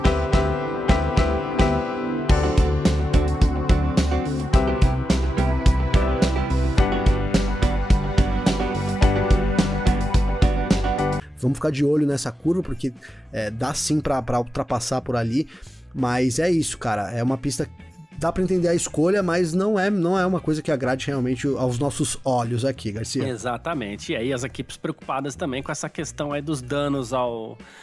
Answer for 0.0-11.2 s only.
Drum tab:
CC |x----------x----|x---------------|----------------|----------------|
HH |----------------|--x-x-xxx-x-x-ox|x-x-x-x-x-x-x-o-|x-x-x-x-x-x-x-ox|
TB |----------------|----x-------x---|----x-------x---|----x-------x---|
SD |o-o---o-o--o----|----o-------o---|----o-------o---|----o-------o---|
BD |o-o---o-o--o----|o-o---o-o-o-----|o-o-----o-o-----|o-o---o-o-o-----|

CC |----------------|
HH |x-x-x-xxx-x-x-xx|
TB |----x-------x---|
SD |----o-------o---|
BD |o-o---o-o-o-----|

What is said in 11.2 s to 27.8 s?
Vamos ficar de olho nessa curva porque é, dá sim para ultrapassar por ali. Mas é isso, cara. É uma pista dá para entender a escolha, mas não é, não é uma coisa que agrade realmente aos nossos olhos aqui, Garcia. Exatamente. E aí as equipes preocupadas também com essa questão aí dos danos ao,